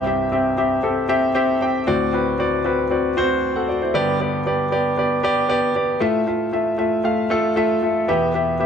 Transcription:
0.00 1.83 C2 medium
0.00 1.83 G2 medium
0.06 0.25 C4 medium
0.06 0.25 G4 medium
0.06 0.25 E5 medium
0.32 0.51 C4 medium
0.32 0.51 G4 medium
0.32 0.51 E5 medium
0.57 0.76 C4 medium
0.57 0.77 G4 medium
0.57 0.77 E5 medium
0.83 1.02 C4 medium
0.83 1.02 G4 medium
0.83 1.02 A4 medium
1.09 1.28 C4 medium
1.09 1.28 G4 medium
1.09 1.28 E5 medium
1.35 1.54 C4 medium
1.35 1.54 G4 medium
1.35 1.54 E5 medium
1.61 1.80 C4 medium
1.61 1.80 G4 medium
1.61 1.80 G5 medium
1.87 3.90 D2 medium
1.87 3.90 A2 medium
1.87 2.06 C4 medium
1.87 2.06 F#4 medium
1.87 2.06 D5 medium
2.13 2.32 C4 medium
2.13 2.32 F#4 medium
2.13 2.32 B4 medium
2.39 2.57 C4 medium
2.39 2.58 F#4 medium
2.39 2.58 D5 medium
2.65 2.83 C4 medium
2.65 2.84 F#4 medium
2.65 2.84 B4 medium
2.90 3.09 C4 medium
2.90 3.10 F#4 medium
2.90 3.10 D5 medium
3.17 3.35 C4 medium
3.17 3.35 F#4 medium
3.17 3.36 C5 medium
3.56 3.68 A4 soft
3.56 3.68 F#5 medium
3.68 3.81 F#4 soft
3.68 3.81 D5 medium
3.82 4.06 E4 soft
3.82 4.06 C5 medium
3.94 5.97 G2 medium
3.94 5.97 D3 medium
3.94 4.13 B3 medium
3.94 4.13 G4 medium
3.94 4.13 D5 medium
4.20 4.39 B3 medium
4.20 4.39 G4 medium
4.20 4.39 D5 medium
4.46 4.65 B3 medium
4.46 4.65 G4 medium
4.46 4.65 D5 medium
4.71 4.90 B3 medium
4.71 4.91 G4 medium
4.71 4.91 D5 medium
4.97 5.16 B3 medium
4.97 5.17 G4 medium
4.97 5.17 D5 medium
5.23 5.42 B3 medium
5.23 5.42 G4 medium
5.23 5.43 D5 medium
5.49 5.68 B3 medium
5.49 5.68 G4 medium
5.49 5.68 D5 medium
5.75 5.94 B3 medium
5.75 5.94 G4 medium
5.75 5.94 D5 medium
6.00 8.04 A2 medium
6.00 6.19 A3 medium
6.00 6.20 F4 medium
6.00 6.20 E5 medium
6.27 6.45 A3 medium
6.27 6.46 F4 medium
6.27 6.46 E5 medium
6.53 6.71 A3 medium
6.53 6.71 F4 medium
6.53 6.72 E5 medium
6.78 6.97 A3 medium
6.78 6.97 F4 medium
6.78 6.97 E5 medium
7.04 7.23 A3 medium
7.04 7.23 F4 medium
7.04 7.23 F5 medium
7.30 7.49 A3 medium
7.30 7.49 F4 medium
7.30 7.49 A4 medium
7.56 7.75 A3 medium
7.56 7.75 F4 medium
7.56 7.75 E5 medium
7.82 8.01 A3 medium
7.82 8.01 F4 medium
7.82 8.01 E5 medium
8.08 8.66 E2 medium
8.08 8.66 B2 medium
8.08 8.27 B3 medium
8.08 8.27 G4 medium
8.08 8.27 E5 medium
8.34 8.53 B3 medium
8.34 8.53 G4 medium
8.34 8.53 E5 medium
8.60 8.66 B3 medium
8.60 8.66 G4 medium
8.60 8.66 E5 medium

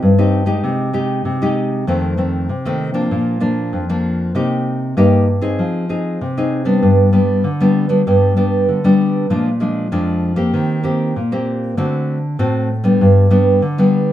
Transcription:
0.00 0.61 G2 medium
0.00 0.13 C4 medium
0.00 0.13 D#4 soft
0.00 0.13 G4 medium
0.18 0.44 C4 medium
0.18 0.44 D#4 medium
0.18 0.45 G4 medium
0.46 0.89 G#3 medium
0.46 0.89 D#4 medium
0.46 0.89 G4 medium
0.64 1.23 C3 medium
0.93 1.36 G#3 medium
0.93 1.36 D#4 medium
0.93 1.36 G4 medium
1.25 1.84 C3 medium
1.42 1.83 G#3 medium
1.42 1.83 D#4 medium
1.42 1.83 G4 medium
1.87 2.47 F2 medium
1.87 2.14 D#3 medium
1.87 2.14 A3 medium
1.87 2.14 C4 medium
2.17 2.47 D#3 soft
2.17 2.48 A3 soft
2.17 2.48 C4 medium
2.49 3.08 C3 medium
2.65 2.91 D#3 medium
2.65 2.92 A3 medium
2.65 2.92 C4 medium
2.94 3.37 F3 medium
2.94 3.37 A#3 medium
2.94 3.37 D4 medium
3.11 3.70 A#2 medium
3.40 3.83 F3 soft
3.40 3.83 A#3 medium
3.40 3.83 D4 medium
3.73 4.32 F2 medium
3.89 4.31 F3 medium
3.89 4.31 A#3 medium
3.89 4.31 D4 medium
4.35 4.94 C3 medium
4.35 4.92 A#3 medium
4.35 4.92 D#4 medium
4.35 4.93 G4 medium
4.97 5.56 G2 medium
4.97 5.26 A#3 medium
4.97 5.26 D#4 medium
4.97 5.27 G4 medium
5.41 5.84 C4 medium
5.41 5.84 D#4 medium
5.41 5.84 G#4 medium
5.59 6.18 F3 medium
5.89 6.19 C4 medium
5.89 6.19 D#4 medium
5.89 6.19 G#4 medium
6.21 6.80 C3 medium
6.37 6.63 C4 medium
6.37 6.63 D#4 medium
6.37 6.63 G#4 medium
6.65 7.11 G3 medium
6.65 7.12 B3 medium
6.65 7.12 D4 medium
6.83 7.42 G2 medium
7.13 7.42 G3 soft
7.13 7.42 B3 soft
7.13 7.43 D4 medium
7.44 8.03 D3 medium
7.60 7.86 G3 medium
7.60 7.87 B3 medium
7.60 7.87 D4 medium
7.89 8.01 G3 medium
7.89 8.01 B3 medium
7.89 8.01 D4 medium
8.07 8.66 G2 medium
8.07 8.33 G3 medium
8.07 8.33 B3 medium
8.07 8.33 D4 medium
8.37 8.79 G3 medium
8.37 8.79 B3 medium
8.37 8.79 D4 medium
8.69 9.27 D3 medium
8.84 9.26 G3 medium
8.84 9.26 B3 medium
8.84 9.26 D4 medium
9.30 9.89 A#2 medium
9.30 9.48 F3 medium
9.30 9.49 G#3 medium
9.30 9.49 D4 medium
9.60 9.87 F3 medium
9.60 9.87 G#3 soft
9.60 9.87 D4 medium
9.92 10.51 F2 medium
9.92 10.33 F3 medium
9.92 10.34 G#3 medium
9.92 10.34 D4 medium
10.36 10.79 A#3 medium
10.36 10.79 C4 medium
10.36 10.79 G4 medium
10.54 11.12 D#3 medium
10.83 11.13 A#3 medium
10.83 11.13 C4 medium
10.83 11.14 G4 medium
11.16 11.75 A#2 medium
11.32 11.73 A#3 medium
11.32 11.73 C4 medium
11.32 11.73 G4 medium
11.77 12.36 D3 medium
11.77 12.17 A3 medium
11.77 12.17 C4 medium
11.77 12.18 F#4 medium
12.39 12.98 A2 medium
12.39 12.68 A3 medium
12.39 12.68 C4 medium
12.39 12.68 F#4 medium
12.84 13.26 G3 medium
12.84 13.26 B3 medium
12.84 13.26 D4 medium
13.01 13.60 G2 medium
13.30 13.60 G3 medium
13.30 13.60 B3 medium
13.30 13.61 D4 medium
13.62 14.13 D3 medium
13.78 14.13 G3 medium
13.78 14.13 B3 medium
13.78 14.13 D4 medium

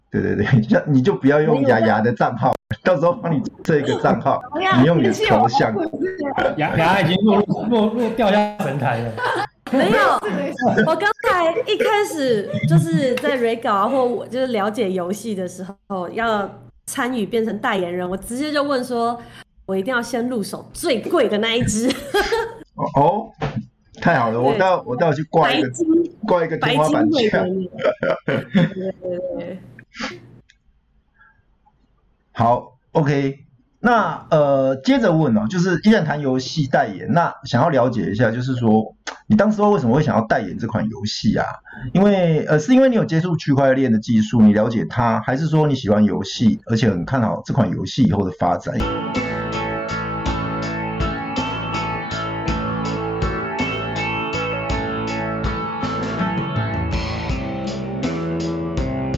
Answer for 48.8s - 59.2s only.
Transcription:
48.80 48.91 A1 loud
48.80 50.24 A2 loud
48.80 49.11 E3 soft
48.80 49.52 E3 medium
48.80 49.12 A3 soft
48.80 49.17 A3 medium
48.80 49.12 C#4 medium
48.80 49.16 C#4 medium
48.80 49.15 A4 medium
48.80 48.99 B4 loud
48.97 49.07 A4 medium
48.97 low conga medium
49.14 49.73 A1 medium
49.14 49.53 A3 medium
49.14 49.54 C#4 medium
49.14 49.55 A4 medium
49.14 49.53 B4 loud
49.14 snare loud
49.14 closed hi-hat loud
49.52 50.26 E3 medium
49.52 49.91 A3 medium
49.52 49.90 C#4 medium
49.52 49.88 A4 medium
49.52 49.88 C#5 loud
49.52 closed hi-hat medium
49.52 high conga loud
49.52 low conga soft
49.71 low conga medium
49.89 50.19 A1 medium
49.89 50.26 A3 medium
49.89 50.27 C#4 medium
49.89 50.28 A4 medium
49.89 closed hi-hat medium
50.25 51.12 A1 medium
50.25 52.46 A2 medium
50.25 51.33 E3 medium
50.25 50.99 E3 medium
50.25 51.33 A3 medium
50.25 50.64 A3 loud
50.25 51.34 C#4 medium
50.25 50.63 C#4 loud
50.25 50.61 A4 loud
50.25 kick loud
50.25 closed hi-hat loud
50.25 high conga loud
50.44 low conga medium
50.62 51.00 A3 medium
50.62 51.01 C#4 medium
50.62 51.02 A4 medium
50.62 closed hi-hat medium
50.62 low conga soft
51.00 51.72 E3 medium
51.00 51.38 A3 medium
51.00 51.37 C#4 medium
51.00 51.36 A4 medium
51.00 kick medium
51.00 closed hi-hat medium
51.00 high conga loud
51.19 low conga medium
51.36 51.95 A1 loud
51.36 51.73 A3 medium
51.36 51.74 C#4 medium
51.36 51.75 A4 medium
51.36 snare loud
51.36 closed hi-hat loud
51.72 52.47 E3 medium
51.72 52.12 A3 medium
51.72 52.11 C#4 medium
51.72 52.09 A4 loud
51.72 closed hi-hat medium
51.72 high conga loud
51.72 low conga soft
51.93 low conga medium
52.10 52.40 A1 loud
52.10 52.48 A3 medium
52.10 52.48 C#4 medium
52.10 52.49 A4 medium
52.10 closed hi-hat medium
52.42 52.96 E3 medium
52.42 52.96 A3 soft
52.42 52.49 A#4 medium
52.42 52.81 B4 medium
52.46 53.34 A1 loud
52.46 54.69 A2 medium
52.46 53.20 E3 loud
52.46 52.86 A3 medium
52.46 52.97 C#4 medium
52.46 52.85 C#4 loud
52.46 52.83 A4 loud
52.46 kick loud
52.46 closed hi-hat loud
52.46 high conga loud
52.66 low conga medium
52.84 53.22 A3 medium
52.84 53.22 C#4 medium
52.84 53.23 A4 medium
52.84 53.24 A4 medium
52.84 closed hi-hat medium
53.21 53.95 E3 medium
53.21 53.61 A3 medium
53.21 53.59 C#4 medium
53.21 53.39 F#4 medium
53.21 53.58 A4 medium
53.21 kick medium
53.21 closed hi-hat medium
53.21 high conga loud
53.41 53.92 G4 medium
53.41 low conga medium
53.58 54.17 A1 medium
53.58 53.96 A3 medium
53.58 53.97 C#4 medium
53.58 53.98 A4 medium
53.58 snare loud
53.58 closed hi-hat medium
53.95 54.70 E3 medium
53.95 54.36 A3 medium
53.95 54.34 C#4 medium
53.95 54.35 A4 loud
53.95 54.33 A4 medium
53.95 closed hi-hat medium
54.15 low conga medium
54.33 54.62 A1 loud
54.33 54.70 A3 medium
54.33 54.70 C#4 medium
54.33 54.71 A4 medium
54.33 54.53 B4 loud
54.33 closed hi-hat medium
54.53 54.72 C#5 loud
54.69 55.56 A1 medium
54.69 55.44 A2 medium
54.69 55.42 E3 loud
54.69 55.20 E3 medium
54.69 55.20 A3 medium
54.69 55.09 A3 loud
54.69 55.20 C#4 medium
54.69 55.08 C#4 loud
54.69 55.06 A4 loud
54.69 55.09 A4 loud
54.69 kick loud
54.69 closed hi-hat medium
54.69 high conga medium
54.90 low conga medium
55.07 55.44 A3 medium
55.07 55.45 C#4 medium
55.07 55.45 A4 medium
55.07 55.43 C#5 medium
55.07 closed hi-hat medium
55.44 56.16 E3 medium
55.44 55.82 A3 medium
55.44 55.81 C#4 medium
55.44 55.80 A4 medium
55.44 kick medium
55.44 closed hi-hat medium
55.44 high conga medium
55.62 low conga medium
55.81 56.39 A1 loud
55.81 56.17 A3 medium
55.81 56.18 C#4 medium
55.81 56.19 A4 medium
55.81 snare medium
56.02 snare medium
56.17 56.90 E3 medium
56.17 56.57 A3 medium
56.17 56.55 C#4 loud
56.17 56.54 A4 loud
56.17 high tom medium
56.17 high conga medium
56.36 mid tom medium
56.36 low conga medium
56.55 56.84 A1 loud
56.55 56.89 E3 medium
56.55 56.89 A3 medium
56.55 56.91 A3 medium
56.55 56.91 C#4 medium
56.55 56.90 C#4 medium
56.55 56.90 A4 medium
56.55 mid tom medium
56.74 floor tom medium
56.91 57.27 A1 medium
56.91 57.28 A2 loud
56.91 59.17 A3 medium
56.91 59.17 E4 medium
56.91 59.17 C#5 medium
56.91 kick loud
56.91 crash loud
56.91 high conga medium
57.09 low conga medium
57.29 58.00 C2 medium
57.29 58.02 C3 medium
57.29 kick loud
57.29 closed hi-hat medium
57.29 low conga soft
57.64 closed hi-hat medium
57.64 high conga loud
57.84 low conga medium
58.03 58.74 E2 medium
58.03 58.76 E3 medium
58.03 snare loud
58.03 closed hi-hat loud
58.40 closed hi-hat medium
58.40 high conga medium
58.40 low conga soft
58.59 low conga medium
58.77 59.17 C2 medium
58.77 59.17 C3 loud
58.77 kick loud
58.77 closed hi-hat medium
59.14 high conga loud

